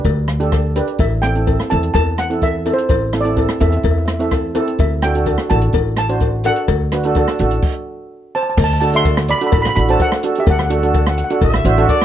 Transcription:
Already playing: D4 G4 B4
0.04 D2, kick, closed hi-hat, cowbell
0.28 cross-stick, closed hi-hat
0.40 D4 G4 A4, closed hi-hat
0.52 kick, cross-stick, closed hi-hat, cowbell
0.76 D4 G4 B4, closed hi-hat, cowbell
0.88 closed hi-hat
0.99 A1 E5, kick, closed hi-hat, cowbell
1.22 C4 E4 A4 G5, cross-stick, closed hi-hat
1.35 C4 E4 A4, closed hi-hat
1.47 C4 E4 A4, kick, closed hi-hat, cowbell
1.60 cross-stick
1.70 E2 C4 E4 A4 A5, closed hi-hat, cowbell
1.83 closed hi-hat
1.94 E2 A5, kick, closed hi-hat, cowbell
2.18 F#5, cross-stick, closed hi-hat
2.30 C4 E4 A4, closed hi-hat
2.42 E5, kick, closed hi-hat, cowbell
2.66 C4 E4 A4, closed hi-hat, cowbell
2.74 C5
2.78 closed hi-hat
2.89 A1 C5, kick, closed hi-hat, cowbell
3.13 C4 E4 A4, cross-stick, closed hi-hat
3.21 D5
3.25 C4 E4 A4, closed hi-hat
3.37 C4 E4 A4, kick, closed hi-hat, cowbell
3.49 cross-stick
3.60 E2 C4 E4 A4 E5, closed hi-hat, cowbell
3.70 E5, closed hi-hat
3.77 E5
3.83 E2 E5, kick, closed hi-hat, cowbell
3.91 E5
3.98 E5
4.06 E5, cross-stick, closed hi-hat
4.14 E5
4.19 C4 E4 A4 E5, closed hi-hat
4.31 kick, cross-stick, closed hi-hat, cowbell
4.55 C4 E4 A4, closed hi-hat, cowbell
4.68 closed hi-hat
4.79 D2 E5, kick, closed hi-hat, cowbell
5.02 D4 F#4 A4 G5, cross-stick, closed hi-hat
5.15 D4 F#4 A4, closed hi-hat
5.26 D4 F#4 A4, kick, closed hi-hat, cowbell
5.38 cross-stick
5.50 A1 D4 F#4 A4 A5, closed hi-hat, cowbell
5.62 closed hi-hat
5.73 A1, kick, closed hi-hat, cowbell
5.97 A5, cross-stick, closed hi-hat
6.09 D4 F#4 C5, closed hi-hat
6.21 kick, closed hi-hat, cowbell
6.44 D4 F#4 A4 F#5, closed hi-hat, cowbell
6.56 closed hi-hat
6.68 D2, kick, closed hi-hat, cowbell
6.92 D4 F#4 B4, cross-stick, closed hi-hat
7.04 D4 F#4 A4, closed hi-hat
7.15 D4 F#4 A4, kick, closed hi-hat, cowbell
7.28 cross-stick
7.39 A1 D4 F#4 A4, closed hi-hat
7.51 closed hi-hat
7.62 kick, crash
8.35 C5 A5
8.43 A5
8.50 A5
8.57 D2 A5, kick, crash, cowbell
8.64 A5
8.73 A5
8.81 D4 F#4 A4 A5, closed hi-hat
8.93 D4 F#4 A4 E5 C6, closed hi-hat
9.05 kick, closed hi-hat, cowbell
9.17 cross-stick
9.29 D5 B5, closed hi-hat
9.41 D4 F#4 A4, closed hi-hat
9.47 B5
9.52 A1 B5, kick, closed hi-hat, cowbell
9.62 B5, cross-stick
9.69 B5
9.76 A1 D4 F#4 A4 B5, closed hi-hat
9.88 D4 F#4 A4 C5 A5, closed hi-hat
10.00 A4 F#5, kick, closed hi-hat, cowbell
10.12 cross-stick
10.23 D4 F#4 A4, closed hi-hat
10.35 G4, closed hi-hat
10.40 E5
10.47 D2 A4 F#5, kick, closed hi-hat, cowbell
10.59 F#5, cross-stick
10.66 F#5
10.70 D4 F#4 A4 F#5, closed hi-hat
10.79 F#5
10.83 D4 F#4 A4, closed hi-hat
10.87 F#5
10.94 F#5, kick, closed hi-hat, cowbell
11.03 F#5
11.07 F#5, cross-stick
11.18 F#5, closed hi-hat
11.24 F#5
11.30 D4 F#4 A4 F#5, closed hi-hat
11.41 A1 E5, kick, closed hi-hat, cowbell
11.54 cross-stick
11.65 A1 D4 F#4 C5, closed hi-hat
11.78 D4 F#4 A4, closed hi-hat
11.87 D5, kick, closed hi-hat, cowbell

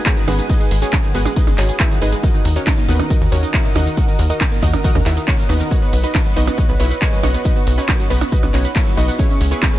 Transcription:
0.06 F#3 C#4 F#4 G#4 C#5, kick, clap, closed hi-hat, ride, maracas
0.17 D#3 D#4, maracas
0.28 G#1 G#3 B3 F#4 G#4 B4, open hi-hat, percussion blips
0.39 G#3 D#4, closed hi-hat, maracas
0.49 G#3 D#4 G#4 B4 D#5, kick, closed hi-hat, ride, maracas
0.60 G#3 G#4, maracas
0.71 G#1 G#3 G#4, open hi-hat
0.82 C#4 F#4 G#4 C#5, closed hi-hat, maracas
0.92 F#3, kick, clap, closed hi-hat, ride, percussion blips, maracas
1.04 D#3 G#4, maracas
1.15 G#1 G#3 B3 F#4 G#4 B4, open hi-hat
1.25 G#3 G#4, closed hi-hat, percussion blips, maracas
1.36 G#3 D#4 G#4 B4 D#5, kick, closed hi-hat, ride, maracas
1.47 G#1 G#3 G#4, percussion blips, maracas
1.58 G#1 G#3 C#4 F#4 G#4 C#5, clap, open hi-hat
1.69 G#4, closed hi-hat, maracas
1.80 F#3 E4 G#4 B4 E5, kick, clap, closed hi-hat, ride, maracas
1.90 D#3 G#4, maracas
2.01 G#1 G#3 D#4 G#4 B4 D#5, open hi-hat
2.12 G#3 G#4, closed hi-hat, maracas
2.23 D#3 D#4 F#4 A#4 D#5, kick, closed hi-hat, ride, maracas
2.34 D#3 D#4, maracas
2.45 D#2 D#3 D#4, open hi-hat
2.56 C#4 D#4 F#4 A#4 C#5, closed hi-hat, maracas
2.66 C#3 D#4, kick, clap, closed hi-hat, ride, percussion blips, maracas
2.77 A#2 D#4, maracas
2.89 D#2 D#3 B3 D#4 F#4 B4, open hi-hat
2.99 D#3 D#4, closed hi-hat, percussion blips, maracas
3.10 D#3 D#4 F#4 A#4 D#5, kick, closed hi-hat, ride, maracas
3.21 D#2 D#3 D#4, maracas
3.32 D#2 D#3 C#4 F#4 A#4 C#5, open hi-hat
3.43 D#4, closed hi-hat, maracas
3.54 C#3 E4 F#4 A#4 E5, kick, clap, closed hi-hat, ride, maracas
3.65 A#2 D#4, maracas
3.75 D#2 D#3 D#4 F#4 A#4 D#5, open hi-hat, percussion blips
3.86 D#3 D#4, closed hi-hat, maracas
3.97 D#3 F#4 A#4 D#5 F#5, kick, closed hi-hat, ride, maracas
4.08 D#3 A#4, maracas
4.19 D#2 D#3 A#4, open hi-hat
4.29 D#4 F#4 A#4 D#5, closed hi-hat, maracas
4.41 C#3 A#4, kick, clap, closed hi-hat, ride, percussion blips, maracas
4.52 A#2 A#4, maracas
4.62 D#2 D#3 D#4 F#4 A#4 D#5, kick, open hi-hat
4.73 D#3 A#4, closed hi-hat, percussion blips, maracas
4.84 D#3 F#4 A#4 D#5 F#5, kick, closed hi-hat, ride, maracas
4.95 D#2 D#3 A#4, percussion blips, maracas
5.06 D#2 D#3 E4 F#4 A#4 E5, clap, open hi-hat
5.17 D#4 A#4, closed hi-hat, maracas
5.28 C#3 C#4 F#4 A#4 C#5, kick, clap, closed hi-hat, ride, maracas
5.38 A#2 A#4, maracas
5.49 D#2 D#3 B3 D#4 F#4 B4, open hi-hat
5.60 D#3 A#4, closed hi-hat, maracas
5.71 B3 F#4 C#5 D#5 F#5, kick, closed hi-hat, ride, maracas
5.82 B3 B4, maracas
5.93 B1 B3 B4, open hi-hat
6.03 D#4 F#4 B4 D#5, closed hi-hat, maracas
6.15 A#3, kick, clap, closed hi-hat, ride, percussion blips, maracas
6.25 F#3 B4, maracas
6.36 B1 B3 D#4 F#4 B4 D#5, open hi-hat
6.47 B3 B4, closed hi-hat, percussion blips, maracas
6.58 B3 F#4 C#5 D#5 F#5, kick, closed hi-hat, ride, maracas
6.69 B1 B3 B4, maracas
6.79 B1 B3 E4 B4 C#5 E5, open hi-hat
6.90 B4, closed hi-hat, maracas
7.01 A#3 G#4 C#5 D#5 G#5, kick, clap, closed hi-hat, ride, maracas
7.12 F#3 B4, maracas
7.23 B1 B3 F#4 C#5 D#5 F#5, open hi-hat, percussion blips
7.34 B3 B4, closed hi-hat, maracas
7.45 B3 D#4 F#4 B4 D#5, kick, closed hi-hat, ride, maracas
7.56 B3 F#4, maracas
7.67 B1 B3 F#4, open hi-hat
7.78 C#4 D#4 F#4 B4 C#5, closed hi-hat, maracas
7.89 A#3 F#4, kick, clap, closed hi-hat, ride, percussion blips, maracas
7.99 F#3 F#4, maracas
8.10 B1 B3 D#4 F#4 B4, open hi-hat
8.21 B3 F#4, closed hi-hat, percussion blips, maracas
8.32 B3 D#4 F#4 B4 D#5, kick, closed hi-hat, ride, maracas
8.43 B1 B3 F#4, percussion blips, maracas
8.54 B1 B3 C#4 D#4 F#4 C#5, clap, open hi-hat
8.64 F#4 B4, closed hi-hat, maracas
8.75 A#3 E4 B4 C#5 E5, kick, clap, closed hi-hat, ride, maracas
8.86 F#3 F#4, maracas
8.97 B1 B3 D#4 F#4 B4 D#5, open hi-hat
9.08 B3 F#4, closed hi-hat, maracas
9.19 C#4 E4 G#4 C#5, kick, closed hi-hat, ride, maracas
9.30 C#4, maracas
9.40 C#2 C#4, open hi-hat
9.51 B3 E4 G#4 B4 C#5, closed hi-hat, maracas
9.62 B3 C#4, kick, clap, closed hi-hat, ride, percussion blips, maracas
9.73 G#3 C#4, maracas

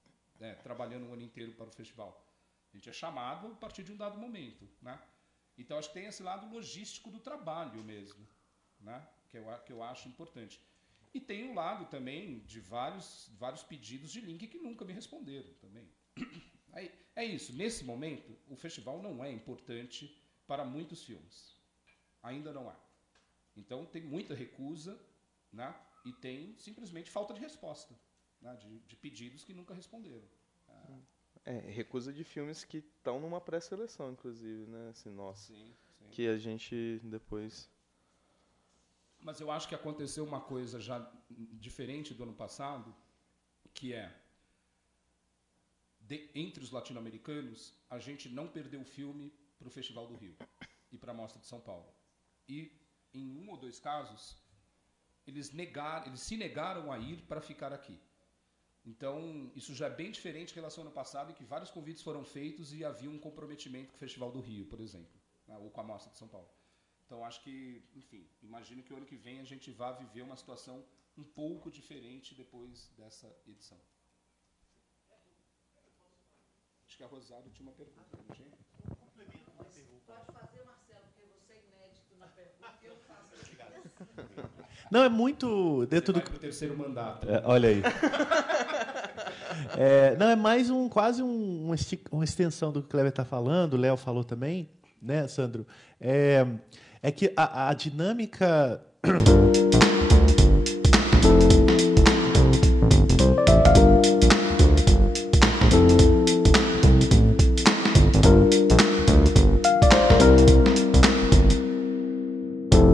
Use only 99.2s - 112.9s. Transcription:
99.26 G1 G3 D4 F4 A#4, kick, closed hi-hat
99.54 closed hi-hat
99.72 A#1, closed hi-hat
99.81 snare, clap, closed hi-hat
100.01 D2
100.10 D2, kick, closed hi-hat
100.28 closed hi-hat
100.38 G1, kick, closed hi-hat
100.66 closed hi-hat
100.85 kick, closed hi-hat
100.94 A#1, snare, clap, closed hi-hat
101.13 A#1, kick, snare
101.22 F1 F3 C4 E4 A4, closed hi-hat
101.41 closed hi-hat
101.50 kick, closed hi-hat
101.68 snare
101.79 closed hi-hat
101.97 F1, kick, closed hi-hat
102.06 snare, clap, closed hi-hat
102.26 C2
102.35 C2, kick, closed hi-hat
102.53 closed hi-hat
102.63 kick, closed hi-hat
102.82 A1
102.91 G1, kick, closed hi-hat
103.09 F1, closed hi-hat
103.19 C2 C5, closed hi-hat, high tom
103.38 D5
103.47 A1 E5, closed hi-hat, mid tom
103.65 G#1 F5, closed hi-hat, floor tom
103.75 G1 G3 D4 F4 A#4, kick, closed hi-hat
104.04 closed hi-hat
104.22 A#1, closed hi-hat
104.31 snare, clap, closed hi-hat
104.50 D2
104.59 D2, kick, closed hi-hat
104.77 closed hi-hat
104.87 G1, kick, closed hi-hat
105.15 closed hi-hat
105.33 kick, closed hi-hat
105.42 A#1, snare, clap, closed hi-hat
105.61 A#1, kick, snare
105.71 F1 F3 C4 E4 A4, closed hi-hat
105.89 closed hi-hat
105.99 kick, closed hi-hat
106.27 closed hi-hat
106.45 F1, kick, closed hi-hat
106.55 snare, clap, closed hi-hat
106.74 C2
106.83 C2, kick, closed hi-hat
107.01 closed hi-hat
107.11 A1, kick, closed hi-hat
107.39 kick, closed hi-hat
107.58 closed hi-hat
107.66 snare, clap, closed hi-hat
107.85 snare
107.95 G1, kick, closed hi-hat
108.14 G#1, closed hi-hat
108.23 G1 G3 D4 F4 A#4, kick, closed hi-hat
108.52 closed hi-hat
108.70 A#1, closed hi-hat
108.79 snare, clap, closed hi-hat
108.98 D2
109.08 D2, kick, closed hi-hat
109.26 closed hi-hat
109.36 G1, kick, closed hi-hat
109.64 F5, closed hi-hat
109.82 D5, kick, closed hi-hat
109.91 A#1 C5, snare, clap, closed hi-hat
110.10 A#1 A#4, kick, snare
110.19 C2 G3 C4 E4 A#4, closed hi-hat
110.38 closed hi-hat
110.48 kick, closed hi-hat
110.66 snare
110.76 closed hi-hat
110.94 C2, kick, closed hi-hat
111.04 snare, clap, closed hi-hat
111.22 G1
111.32 G1, kick, closed hi-hat
111.50 closed hi-hat
112.72 F1 F3 C4 E4 A4, kick, closed hi-hat

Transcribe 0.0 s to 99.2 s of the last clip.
né, trabalhando o ano inteiro para o festival. A gente é chamado a partir de um dado momento, né? Então acho que tem esse lado logístico do trabalho mesmo, né? Que eu, que eu acho importante. E tem o lado também de vários, vários pedidos de link que nunca me responderam também. É, é isso. Nesse momento, o festival não é importante para muitos filmes. Ainda não é. Então tem muita recusa, né? e tem simplesmente falta de resposta, né, de, de, pedidos que nunca responderam. É, recusa de filmes que estão numa pré-seleção, inclusive, né? Assim, nossa, sim, sim. que a gente depois. Mas eu acho que aconteceu uma coisa já diferente do ano passado, que é de, entre os latino-americanos a gente não perdeu o filme para o Festival do Rio e para a Mostra de São Paulo. E em um ou dois casos eles, negaram, eles se negaram a ir para ficar aqui. Então, isso já é bem diferente em relação ao ano passado, em que vários convites foram feitos e havia um comprometimento com o Festival do Rio, por exemplo, né, ou com a Mostra de São Paulo. Então, acho que, enfim, imagino que o ano que vem a gente vá viver uma situação um pouco diferente depois dessa edição. Acho que a Rosário tinha uma pergunta. Não tinha? Pode fazer, Marcelo, porque você é inédito na pergunta que eu faço. Não, é muito dentro do. Terceiro mandato. É, olha aí. é, não, é mais um quase um, uma extensão do que o Kleber está falando, o Léo falou também, né, Sandro? É, é que a, a dinâmica